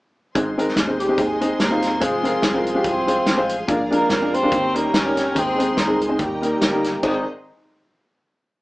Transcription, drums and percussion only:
0.35 kick, closed hi-hat
0.59 closed hi-hat
0.68 snare
0.76 kick, snare, closed hi-hat
1.00 closed hi-hat
1.18 kick, closed hi-hat
1.41 closed hi-hat
1.60 snare, closed hi-hat
1.82 snare, closed hi-hat
2.01 kick, closed hi-hat
2.25 closed hi-hat
2.42 kick, snare, closed hi-hat
2.66 closed hi-hat
2.84 kick, closed hi-hat
3.08 closed hi-hat
3.26 snare, closed hi-hat
3.49 closed hi-hat
3.68 kick, closed hi-hat
3.92 closed hi-hat
4.09 kick, snare, closed hi-hat
4.34 closed hi-hat
4.51 kick, closed hi-hat
4.75 closed hi-hat
4.94 snare, closed hi-hat
5.17 snare, closed hi-hat
5.36 kick, closed hi-hat
5.60 closed hi-hat
5.77 kick, snare, closed hi-hat
6.01 closed hi-hat
6.19 kick, closed hi-hat
6.43 closed hi-hat
6.61 snare, closed hi-hat
6.84 snare, closed hi-hat
7.03 kick, crash

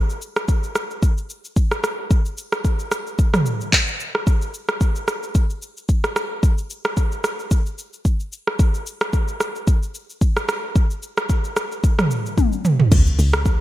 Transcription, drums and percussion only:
0.10 shaker
0.22 shaker
0.36 cross-stick, shaker
0.48 kick, shaker
0.63 shaker
0.75 cross-stick, shaker
0.91 shaker
1.02 kick, shaker
1.18 shaker
1.30 shaker
1.45 shaker
1.56 kick, shaker
1.71 cross-stick, shaker
1.84 cross-stick, shaker
2.11 kick, shaker
2.25 shaker
2.38 shaker
2.52 cross-stick, shaker
2.64 kick, shaker
2.79 shaker
2.91 cross-stick, shaker
3.07 shaker
3.19 kick, shaker
3.34 cross-stick, mid tom, shaker
3.46 shaker
3.61 shaker
3.73 kick, clap, shaker
3.88 shaker
4.00 shaker
4.15 cross-stick
4.27 kick, shaker
4.42 shaker
4.54 shaker
4.68 cross-stick, shaker
4.81 kick, shaker
4.96 shaker
5.08 cross-stick, shaker
5.23 shaker
5.35 kick, shaker
5.50 shaker
5.62 shaker
5.77 shaker
5.89 kick, shaker
6.04 cross-stick, shaker
6.16 cross-stick, shaker
6.43 kick, shaker
6.58 shaker
6.70 shaker
6.85 cross-stick, shaker
6.97 kick, shaker
7.12 shaker
7.24 cross-stick, shaker
7.39 shaker
7.51 kick, shaker
7.66 shaker
7.78 shaker
7.93 shaker
8.05 kick, shaker
8.20 shaker
8.32 shaker
8.47 cross-stick
8.59 kick, shaker
8.74 shaker
8.86 shaker
9.01 cross-stick, shaker
9.13 kick, shaker
9.28 shaker
9.40 cross-stick, shaker
9.55 shaker
9.67 kick, shaker
9.83 shaker
9.95 shaker
10.10 shaker
10.21 kick, shaker
10.36 cross-stick, shaker
10.49 cross-stick, shaker
10.76 kick, shaker
10.90 shaker
11.03 shaker
11.17 cross-stick, shaker
11.29 kick, shaker
11.44 shaker
11.56 cross-stick, shaker
11.72 shaker
11.84 kick, shaker
11.99 cross-stick, mid tom, shaker
12.11 shaker
12.26 shaker
12.38 kick, high tom, shaker
12.52 shaker
12.65 mid tom, shaker
12.80 floor tom
12.92 kick, crash, shaker
13.07 shaker
13.19 open hi-hat, shaker
13.33 cross-stick, shaker
13.45 kick, shaker

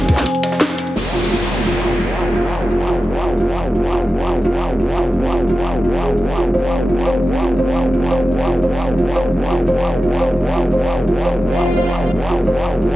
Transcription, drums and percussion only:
0.08 kick, open hi-hat, ride
0.17 snare, closed hi-hat, ride
0.26 closed hi-hat, open hi-hat
0.35 closed hi-hat
0.43 snare, closed hi-hat, ride
0.52 snare
0.61 snare, closed hi-hat, ride
0.70 snare
0.78 open hi-hat, ride
0.87 ride

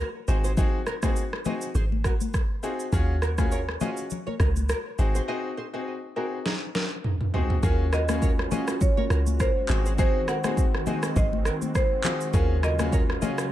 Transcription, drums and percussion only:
0.28 shaker
0.44 shaker
0.57 kick, low conga, shaker
0.87 cross-stick, shaker
1.03 kick, cross-stick, high conga, shaker
1.16 shaker
1.33 cross-stick
1.45 high conga, low conga, shaker
1.62 shaker
1.75 low conga, shaker
1.92 high conga
2.04 kick, cross-stick, shaker
2.21 high conga, shaker
2.34 kick, cross-stick, shaker
2.63 shaker
2.80 shaker
2.92 kick, low conga, shaker
3.22 cross-stick, shaker
3.38 kick, cross-stick, high conga, shaker
3.52 shaker
3.69 cross-stick
3.81 high conga, low conga, shaker
3.97 shaker
4.10 low conga, shaker
4.27 high conga
4.40 kick, cross-stick, shaker
4.56 high conga, shaker
4.69 cross-stick, shaker
4.99 shaker
5.15 shaker
6.46 snare
6.75 snare
7.04 mid tom
7.21 mid tom
7.34 floor tom
7.50 floor tom
7.63 kick, low conga, shaker
7.93 cross-stick, shaker
8.09 cross-stick, high conga, shaker
8.22 kick, shaker
8.39 cross-stick
8.51 high conga, low conga, shaker
8.68 cross-stick, shaker
8.81 kick, low conga, shaker
8.98 high conga
9.10 cross-stick, shaker
9.27 high conga, shaker
9.40 kick, cross-stick, shaker
9.69 clap, low conga, shaker
9.86 shaker
9.98 kick, low conga, shaker
10.28 cross-stick, shaker
10.44 cross-stick, high conga, shaker
10.57 kick, shaker
10.75 cross-stick
10.86 high conga, low conga, shaker
11.03 cross-stick, shaker
11.16 kick, low conga, shaker
11.33 high conga
11.45 cross-stick, shaker
11.62 high conga, shaker
11.75 kick, cross-stick, shaker
12.04 clap, low conga, shaker
12.21 shaker
12.33 kick, low conga, shaker
12.63 cross-stick, shaker
12.79 cross-stick, high conga, shaker
12.93 kick, shaker
13.10 cross-stick
13.22 high conga, low conga, shaker
13.38 cross-stick, shaker

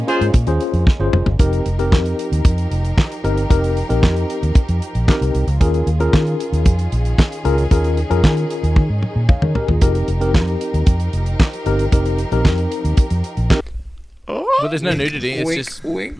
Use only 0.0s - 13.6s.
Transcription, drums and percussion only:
0.08 closed hi-hat
0.21 closed hi-hat
0.34 kick, closed hi-hat
0.47 closed hi-hat
0.60 closed hi-hat
0.74 closed hi-hat
0.87 kick, snare
1.13 mid tom
1.26 floor tom
1.39 kick, closed hi-hat
1.53 closed hi-hat
1.66 closed hi-hat
1.79 closed hi-hat
1.92 kick, snare, clap
2.06 closed hi-hat
2.19 closed hi-hat
2.33 closed hi-hat
2.45 kick, closed hi-hat
2.58 closed hi-hat
2.72 closed hi-hat
2.85 closed hi-hat
2.98 kick, snare, clap
3.12 closed hi-hat
3.24 closed hi-hat
3.37 closed hi-hat
3.50 kick, closed hi-hat
3.64 closed hi-hat
3.77 closed hi-hat
3.90 closed hi-hat
4.03 kick, snare, clap
4.16 closed hi-hat
4.30 closed hi-hat
4.43 closed hi-hat
4.55 kick, closed hi-hat
4.69 closed hi-hat
4.82 closed hi-hat
4.95 closed hi-hat
5.08 kick, snare, clap
5.22 closed hi-hat
5.35 closed hi-hat
5.48 closed hi-hat
5.61 kick, closed hi-hat
5.74 closed hi-hat
5.87 closed hi-hat
6.00 closed hi-hat
6.13 kick, snare, clap
6.27 closed hi-hat
6.40 closed hi-hat
6.54 closed hi-hat
6.66 kick, closed hi-hat
6.79 closed hi-hat
6.92 closed hi-hat
7.05 closed hi-hat
7.18 kick, snare, clap
7.32 closed hi-hat
7.45 closed hi-hat
7.58 closed hi-hat
7.71 kick, closed hi-hat
7.84 closed hi-hat
7.97 closed hi-hat
8.11 closed hi-hat
8.24 kick, snare, clap
8.37 closed hi-hat
8.50 closed hi-hat
8.64 closed hi-hat
8.76 kick, high tom
9.03 mid tom
9.29 kick, mid tom
9.42 mid tom
9.55 floor tom
9.68 floor tom
9.81 kick, closed hi-hat
9.95 closed hi-hat
10.08 closed hi-hat
10.21 closed hi-hat
10.34 kick, snare, clap
10.48 closed hi-hat
10.61 closed hi-hat
10.74 closed hi-hat
10.86 kick, closed hi-hat
11.00 closed hi-hat
11.13 closed hi-hat
11.26 closed hi-hat
11.40 kick, snare, clap
11.53 closed hi-hat
11.66 closed hi-hat
11.79 closed hi-hat
11.92 kick, closed hi-hat
12.06 closed hi-hat
12.18 closed hi-hat
12.32 closed hi-hat
12.45 kick, snare, clap
12.58 closed hi-hat
12.72 closed hi-hat
12.85 closed hi-hat
12.97 kick, closed hi-hat
13.10 closed hi-hat
13.24 closed hi-hat
13.37 closed hi-hat
13.50 kick, snare, clap

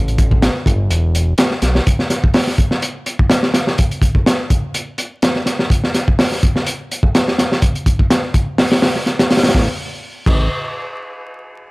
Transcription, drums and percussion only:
0.08 closed hi-hat
0.18 kick, closed hi-hat
0.31 kick
0.42 snare, closed hi-hat
0.66 kick, closed hi-hat
0.90 closed hi-hat
1.15 closed hi-hat
1.38 snare, closed hi-hat
1.51 snare
1.62 snare, closed hi-hat
1.75 snare
1.87 kick, closed hi-hat
1.99 snare
2.10 snare, closed hi-hat
2.24 kick
2.34 snare, open hi-hat
2.47 snare
2.58 kick, closed hi-hat
2.71 snare
2.82 closed hi-hat
3.06 closed hi-hat
3.19 kick
3.30 snare, closed hi-hat
3.43 snare
3.54 snare, closed hi-hat
3.67 snare
3.78 kick, closed hi-hat
3.91 closed hi-hat
4.02 kick, closed hi-hat
4.15 kick
4.26 snare, closed hi-hat
4.50 kick, closed hi-hat
4.74 closed hi-hat
4.98 closed hi-hat
5.22 snare, closed hi-hat
5.36 snare
5.46 snare, closed hi-hat
5.59 snare
5.70 kick, closed hi-hat
5.84 snare
5.94 snare, closed hi-hat
6.08 kick
6.19 snare, open hi-hat
6.32 snare
6.43 kick, closed hi-hat
6.56 snare
6.66 closed hi-hat
6.91 closed hi-hat
7.03 kick
7.15 snare, closed hi-hat
7.28 snare
7.38 snare, closed hi-hat
7.52 snare
7.62 kick, closed hi-hat
7.75 closed hi-hat
7.86 kick, closed hi-hat
7.99 kick
8.10 snare, closed hi-hat
8.34 kick, closed hi-hat
8.58 snare, open hi-hat
8.70 snare, open hi-hat
8.82 snare, open hi-hat
8.96 snare
9.06 snare, closed hi-hat
9.19 snare, closed hi-hat
9.30 snare, open hi-hat
9.37 snare, open hi-hat
9.43 snare, open hi-hat
9.49 snare, open hi-hat
9.54 kick, snare
10.26 kick, crash

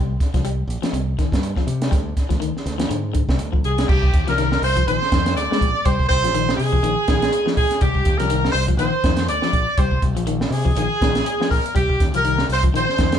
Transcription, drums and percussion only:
0.20 kick, snare, closed hi-hat
0.34 kick, snare, closed hi-hat
0.45 closed hi-hat
0.70 closed hi-hat
0.83 snare, closed hi-hat
0.94 closed hi-hat
1.19 kick, snare, closed hi-hat
1.32 kick, snare, closed hi-hat
1.43 closed hi-hat
1.56 kick, snare
1.68 closed hi-hat
1.82 snare, closed hi-hat
1.92 kick, snare, closed hi-hat
2.17 kick, snare, closed hi-hat
2.30 kick, snare, closed hi-hat
2.42 closed hi-hat
2.57 snare
2.66 snare, closed hi-hat
2.80 snare, closed hi-hat
2.91 closed hi-hat
3.15 kick, closed hi-hat
3.29 kick, snare
3.39 closed hi-hat
3.53 kick
3.64 closed hi-hat
3.78 snare, closed hi-hat
3.89 kick, crash
4.03 kick
4.14 kick, closed hi-hat
4.28 snare, closed hi-hat
4.38 snare, closed hi-hat
4.52 snare
4.63 open hi-hat
4.77 kick, closed hi-hat
4.88 closed hi-hat
5.02 snare
5.12 kick, snare, closed hi-hat
5.26 snare, closed hi-hat
5.38 snare, closed hi-hat
5.52 snare
5.61 kick, closed hi-hat
5.85 kick, closed hi-hat
5.99 kick
6.10 kick, closed hi-hat
6.24 snare, closed hi-hat
6.35 closed hi-hat
6.49 snare
6.59 open hi-hat
6.73 kick
6.84 closed hi-hat
7.08 kick, snare, closed hi-hat
7.22 snare, closed hi-hat
7.33 closed hi-hat
7.47 snare
7.57 kick, open hi-hat
7.71 snare, closed hi-hat
7.81 kick, closed hi-hat
7.95 kick
8.05 kick, closed hi-hat
8.20 snare, closed hi-hat
8.30 closed hi-hat
8.45 snare
8.54 open hi-hat
8.68 kick, closed hi-hat
8.79 closed hi-hat
9.04 kick, snare, closed hi-hat
9.17 snare, closed hi-hat
9.28 closed hi-hat
9.42 snare
9.53 kick, closed hi-hat
9.78 kick, closed hi-hat
9.91 kick
10.02 kick, closed hi-hat
10.17 closed hi-hat
10.27 closed hi-hat
10.41 snare
10.52 open hi-hat
10.66 kick
10.77 closed hi-hat
11.01 kick, snare, closed hi-hat
11.15 snare, closed hi-hat
11.26 closed hi-hat
11.41 snare
11.51 kick, snare, open hi-hat
11.66 closed hi-hat
11.76 kick, closed hi-hat
11.89 kick
12.00 kick, snare, closed hi-hat
12.14 closed hi-hat
12.25 closed hi-hat
12.38 snare
12.50 open hi-hat
12.63 kick, closed hi-hat
12.75 closed hi-hat
12.89 snare
12.98 kick, snare, closed hi-hat
13.12 snare, closed hi-hat

